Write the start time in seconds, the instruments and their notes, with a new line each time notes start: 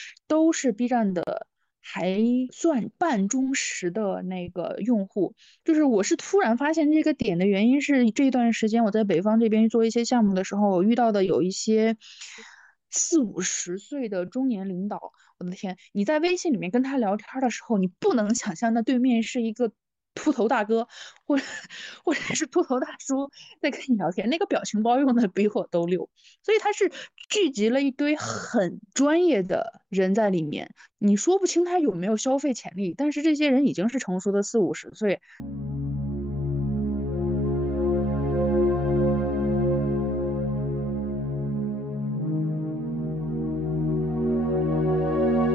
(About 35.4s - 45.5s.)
Already playing: sub bass C#2, analog synth pad C#3 G#3 A#3
35.97 analog synth pad F4
36.89 analog synth pad C5
42.07 sub bass C#2, analog synth pad D#3
42.31 analog synth pad A#3
42.88 analog synth pad F#4
44.16 analog synth pad C#5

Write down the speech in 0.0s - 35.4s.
都是 B 站的 还算半忠实的那个用户。就是我是突然发现这个点的原因是，这一段时间我在北方这边做一些项目的时候，遇到的有一些四五十岁的中年领导。我的天，你在微信里面跟他聊天的时候，你不能想象那对面是一个。秃头大哥，或者或者是秃头大叔在跟你聊天，那个表情包用的比我都溜，所以他是聚集了一堆很专业的人在里面。你说不清他有没有消费潜力，但是这些人已经是成熟的四五十岁，